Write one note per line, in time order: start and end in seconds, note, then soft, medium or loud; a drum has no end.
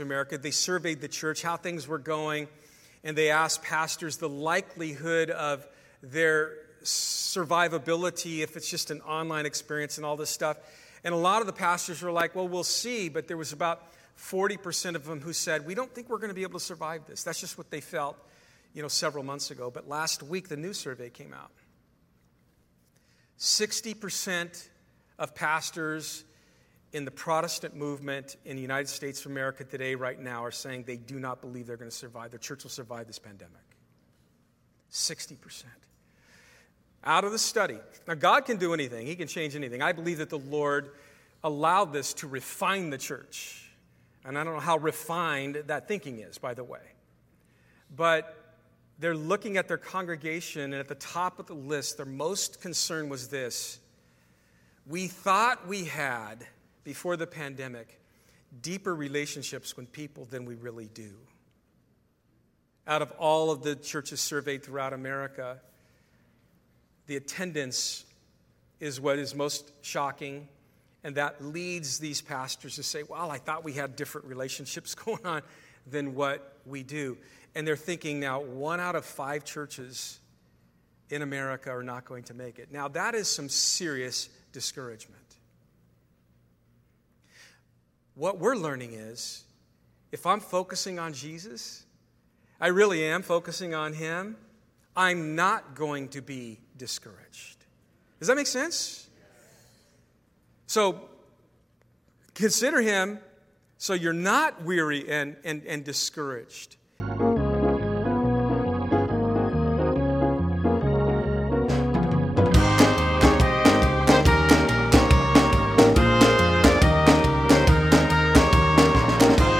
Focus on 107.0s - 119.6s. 107.00 107.30 G#1 medium
107.00 107.33 A#3 soft
107.00 107.33 C#4 soft
107.00 107.33 F4 medium
107.00 107.33 F#4 medium
107.19 107.28 A#3 medium
107.19 107.39 A#3 medium
107.19 107.28 C#4 medium
107.19 107.28 F4 medium
107.19 107.29 G#4 medium
107.36 107.73 C#2 medium
107.36 108.02 C#3 medium
107.36 109.06 F3 medium
107.36 107.78 G#3 medium
107.36 109.06 B3 soft
107.36 109.06 C#4 soft
107.36 109.06 G#4 medium
107.62 107.71 B3 medium
107.62 107.71 C#4 medium
107.62 107.72 F4 soft
107.62 107.72 G#4 medium
107.79 108.16 G#1 medium
107.79 108.06 G#3 medium
108.05 108.14 B3 medium
108.05 108.92 B3 medium
108.05 108.14 C#4 medium
108.05 108.14 F4 medium
108.05 108.14 B4 medium
108.23 108.60 B1 medium
108.48 108.58 B3 medium
108.48 108.58 C#4 medium
108.48 108.58 F4 medium
108.48 108.58 A#4 medium
108.66 108.88 F#1 medium
108.91 109.06 G1 medium
108.91 109.00 B3 medium
108.91 109.01 C#4 medium
108.91 109.01 F4 medium
108.91 109.01 G#4 medium
109.08 109.46 G#1 medium
109.08 109.74 G#2 medium
109.08 109.94 F#3 medium
109.08 109.49 A#3 medium
109.08 109.94 C4 soft
109.08 109.93 D#4 medium
109.08 109.94 G#4 medium
109.35 109.44 C4 medium
109.35 109.44 D#4 medium
109.35 109.44 F#4 medium
109.35 109.44 G#4 medium
109.51 109.89 D#2 medium
109.51 109.79 A#3 medium
109.78 109.97 C4 medium
109.78 109.87 C4 medium
109.78 109.87 D#4 medium
109.78 109.88 F#4 medium
109.78 109.88 A#4 medium
109.96 110.32 C#2 medium
109.96 110.61 C#3 medium
109.96 110.80 F3 medium
109.96 110.80 B3 medium
109.96 110.39 C#4 medium
109.96 110.80 C#4 medium
109.96 110.80 G#4 medium
110.20 110.30 B3 medium
110.20 110.30 C#4 medium
110.20 110.30 F4 medium
110.20 110.30 G#4 medium
110.39 110.76 F2 medium
110.64 110.80 A#3 medium
110.64 110.73 B3 medium
110.64 110.73 C#4 medium
110.64 110.74 F4 medium
110.64 110.74 G#4 medium
110.81 111.19 C#2 medium
110.81 111.47 C#3 medium
110.81 111.66 F#3 soft
110.81 111.22 G#3 medium
110.81 111.66 A#3 soft
110.81 111.66 C#4 soft
110.81 110.88 G#4 soft
110.87 111.69 A#4 medium
111.07 111.16 A#3 medium
111.07 111.17 C#4 soft
111.07 111.17 F#4 soft
111.07 111.17 A#4 medium
111.25 111.62 C#2 medium
111.25 111.52 G#3 medium
111.51 111.60 A#3 medium
111.51 112.37 B3 medium
111.51 111.60 C#4 medium
111.51 111.60 F#4 medium
111.51 111.60 A#4 medium
111.67 112.05 C#2 medium
111.67 112.33 C#3 soft
111.67 112.52 F3 soft
111.67 112.52 B3 soft
111.67 112.52 C#4 soft
111.67 112.52 G#4 medium
111.67 snare soft
111.93 112.03 B3 medium
111.93 112.03 C#4 medium
111.93 112.03 F4 soft
111.93 112.03 G#4 medium
111.93 high tom medium
112.03 high tom medium
112.11 112.33 F#1 medium
112.11 mid tom medium
112.36 112.52 G1 medium
112.36 112.46 B3 medium
112.36 112.46 C#4 medium
112.36 112.46 F4 medium
112.36 112.46 B4 medium
112.36 floor tom medium
112.46 floor tom medium
112.51 112.91 G#1 loud
112.51 113.19 G#2 medium
112.51 114.21 G#3 medium
112.51 114.21 C4 medium
112.51 114.21 D#4 medium
112.51 113.36 D#4 medium
112.51 114.21 G4 medium
112.51 114.21 C5 medium
112.51 113.19 C5 medium
112.51 kick loud
112.51 crash loud
112.55 113.36 G4 medium
112.79 112.89 G#3 medium
112.79 112.89 C4 medium
112.79 112.89 D#4 medium
112.79 112.89 G4 medium
112.79 112.89 G#4 medium
112.79 snare loud
112.79 clap loud
112.79 ride medium
112.97 113.40 D#2 medium
112.97 ride medium
113.22 113.31 G#3 medium
113.22 113.31 C4 medium
113.22 113.32 D#4 medium
113.22 113.32 G4 medium
113.22 113.32 G#4 medium
113.22 113.40 C#5 loud
113.22 kick loud
113.22 snare medium
113.22 clap loud
113.22 ride medium
113.39 113.67 C2 medium
113.39 114.21 G4 medium
113.39 114.07 C5 medium
113.39 113.82 D#5 medium
113.39 kick loud
113.39 ride medium
113.65 113.80 G#1 medium
113.65 113.74 G#3 medium
113.65 113.74 C4 medium
113.65 113.74 D#4 medium
113.65 113.74 G4 medium
113.65 113.75 A#4 medium
113.65 snare loud
113.65 clap loud
113.65 ride medium
113.82 114.04 C#2 loud
113.82 kick medium
113.82 ride medium
114.07 114.23 D2 medium
114.07 114.17 G#3 medium
114.07 114.17 C4 medium
114.07 114.17 D#4 medium
114.07 114.17 G4 medium
114.07 114.17 A#4 medium
114.07 114.16 C5 loud
114.07 snare loud
114.07 clap medium
114.07 ride medium
114.24 114.62 D#2 loud
114.24 114.90 D#3 medium
114.24 115.93 G3 medium
114.24 115.93 A#3 medium
114.24 115.92 C#4 medium
114.24 115.07 C#4 medium
114.24 115.93 D#4 medium
114.24 114.92 G4 medium
114.24 115.92 A#4 medium
114.24 114.66 A#4 loud
114.24 kick loud
114.24 ride medium
114.50 114.60 A#3 medium
114.50 114.60 C#4 medium
114.50 114.60 D#4 medium
114.50 114.60 G4 medium
114.50 114.60 A#4 medium
114.50 snare loud
114.50 clap loud
114.50 ride medium
114.67 115.05 A#1 medium
114.67 114.92 A#4 medium
114.67 ride medium
114.92 115.02 A#3 medium
114.92 115.02 C#4 medium
114.92 115.03 D#4 medium
114.92 115.03 G4 medium
114.92 115.75 G4 medium
114.92 115.75 A#4 medium
114.92 115.03 C5 medium
114.92 115.79 C#5 loud
114.92 kick loud
114.92 snare loud
114.92 clap loud
114.92 ride medium
115.11 115.47 C#2 loud
115.11 kick loud
115.11 ride medium
115.35 115.45 A#3 medium
115.35 115.45 C#4 medium
115.35 115.45 D#4 medium
115.35 115.45 G4 medium
115.35 115.45 A#4 medium
115.35 snare loud
115.35 clap loud
115.35 ride medium
115.53 115.75 G#1 loud
115.53 kick medium
115.53 ride medium
115.77 115.94 A1 loud
115.77 115.87 A#3 loud
115.77 115.88 C#4 medium
115.77 115.88 D#4 medium
115.77 115.88 G4 medium
115.77 115.88 A#4 loud
115.77 snare loud
115.77 clap medium
115.77 ride medium
115.95 116.33 A#1 loud
115.95 116.61 A#2 medium
115.95 116.79 G#3 medium
115.95 116.79 A#3 medium
115.95 116.79 D4 medium
115.95 116.79 F4 medium
115.95 116.78 F4 medium
115.95 116.77 G#4 medium
115.95 116.79 A#4 medium
115.95 116.60 C5 loud
115.95 kick loud
115.95 ride medium
116.21 116.31 A#3 medium
116.21 116.31 D4 medium
116.21 116.31 F4 medium
116.21 116.31 G#4 medium
116.21 116.31 A#4 medium
116.21 snare loud
116.21 clap loud
116.21 ride medium
116.39 116.75 F2 loud
116.39 ride medium
116.64 116.73 A#3 medium
116.64 116.74 D4 medium
116.64 116.74 F4 medium
116.64 116.74 G#4 medium
116.64 116.74 C5 medium
116.64 116.82 D5 loud
116.64 kick loud
116.64 snare loud
116.64 clap loud
116.64 ride medium
116.80 117.18 D#2 loud
116.80 117.46 D#3 medium
116.80 117.65 G3 medium
116.80 117.65 A#3 medium
116.80 117.65 C#4 medium
116.80 117.65 D#4 medium
116.80 117.63 G4 medium
116.80 117.63 A#4 medium
116.80 117.65 A#4 medium
116.80 117.24 D#5 loud
116.80 kick loud
116.80 ride medium
117.07 117.16 A#3 medium
117.07 117.16 C#4 medium
117.07 117.17 D#4 medium
117.07 117.17 G4 medium
117.07 117.17 A#4 medium
117.07 snare loud
117.07 clap loud
117.07 ride medium
117.24 117.46 C#2 loud
117.24 kick medium
117.24 ride medium
117.49 117.65 D2 medium
117.49 117.59 A#3 medium
117.49 117.59 C#4 medium
117.49 117.59 D#4 medium
117.49 117.59 G4 medium
117.49 117.66 C5 medium
117.49 117.59 C#5 medium
117.49 snare loud
117.49 clap loud
117.49 ride medium
117.67 118.04 D#2 loud
117.67 118.32 D#3 medium
117.67 118.51 C4 medium
117.67 118.51 D#4 medium
117.67 118.49 D#4 medium
117.67 118.51 G#4 medium
117.67 118.08 A#4 medium
117.67 kick loud
117.67 ride medium
117.92 118.02 G#3 medium
117.92 118.02 C4 medium
117.92 118.02 D#4 medium
117.92 118.02 G#4 medium
117.92 118.02 C5 medium
117.92 snare loud
117.92 clap medium
117.92 ride medium
118.09 118.46 D#2 medium
118.09 118.34 A#4 medium
118.09 ride medium
118.34 118.44 G#3 medium
118.34 118.44 C4 medium
118.34 118.44 D#4 medium
118.34 119.18 G4 medium
118.34 118.44 G#4 medium
118.34 118.44 A#4 medium
118.34 119.18 A#4 medium
118.34 119.21 C#5 loud
118.34 kick loud
118.34 snare loud
118.34 clap medium
118.34 ride medium
118.52 118.89 D#2 loud
118.52 119.17 D#3 medium
118.52 119.36 G3 medium
118.52 119.36 A#3 medium
118.52 119.36 C#4 medium
118.52 119.36 D#4 medium
118.52 119.36 A#4 medium
118.52 kick loud
118.52 ride medium
118.77 118.87 A#3 medium
118.77 118.87 C#4 medium
118.77 118.87 D#4 medium
118.77 118.87 G4 medium
118.77 118.87 A#4 medium
118.77 snare loud
118.77 clap loud
118.77 ride medium
118.95 119.31 A#1 loud
118.95 119.35 C6 medium
118.95 kick medium
118.95 snare medium
119.08 snare medium
119.20 119.29 A#3 medium
119.20 119.29 C#4 medium
119.20 119.30 D#4 medium
119.20 119.30 G4 medium
119.20 119.30 A#4 loud
119.20 snare medium
119.20 clap loud
119.29 snare medium
119.37 119.60 G#1 loud
119.37 119.60 G#2 medium
119.37 119.60 F3 medium
119.37 119.60 G#3 medium
119.37 119.60 C4 medium
119.37 119.60 D#4 medium
119.37 119.60 F4 medium
119.37 119.60 G#4 medium
119.37 119.60 C5 loud
119.37 kick loud
119.37 crash medium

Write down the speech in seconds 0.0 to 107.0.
of America. They surveyed the church, how things were going, and they asked pastors the likelihood of their survivability if it's just an online experience and all this stuff. And a lot of the pastors were like, well, we'll see, but there was about 40% of them who said, We don't think we're going to be able to survive this. That's just what they felt, you know, several months ago. But last week, the new survey came out. 60% of pastors in the Protestant movement in the United States of America today, right now, are saying they do not believe they're going to survive, their church will survive this pandemic. 60%. Out of the study. Now, God can do anything, He can change anything. I believe that the Lord allowed this to refine the church. And I don't know how refined that thinking is, by the way. But they're looking at their congregation, and at the top of the list, their most concern was this We thought we had, before the pandemic, deeper relationships with people than we really do. Out of all of the churches surveyed throughout America, the attendance is what is most shocking. And that leads these pastors to say, Well, I thought we had different relationships going on than what we do. And they're thinking now one out of five churches in America are not going to make it. Now, that is some serious discouragement. What we're learning is if I'm focusing on Jesus, I really am focusing on Him, I'm not going to be discouraged. Does that make sense? So, consider Him so you're not weary and, and, and discouraged.